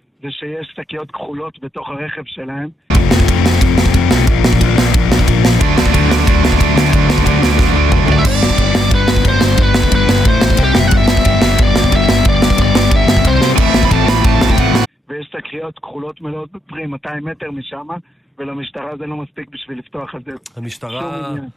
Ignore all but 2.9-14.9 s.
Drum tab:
CC |----------------|----------------|----------------|----------------|
RD |x---x---x---x---|x---x---x---x---|x---x---x---x---|x---x-----------|
SD |--o---o---o---o-|--o---o---o---o-|--o---o---o---o-|--o---o-o-------|
T2 |----------------|----------------|----------------|------------o---|
FT |----------------|----------------|----------------|--------------o-|
BD |o--oo---o--oo---|o--oo---o--oo---|o--oo---o--oo---|o--oo---o---o---|

CC |x---------------|----------------|----------------|----------------|
RD |----x---x---x---|x---x---x---x---|x---x---x---x---|x---x---x---x---|
SD |--o---o---o---o-|--o---o---o---o-|--o---o---o---o-|--o---o---o---o-|
T2 |----------------|----------------|----------------|----------------|
FT |----------------|----------------|----------------|----------------|
BD |o--oo---o--oo---|o--oo---o--oo---|o--oo---o--oo---|o--oo---o--oo---|

CC |x---------------|
RD |x---x---x---x---|
SD |--o---o---o---o-|
T2 |----------------|
FT |----------------|
BD |o--oo---o--oo---|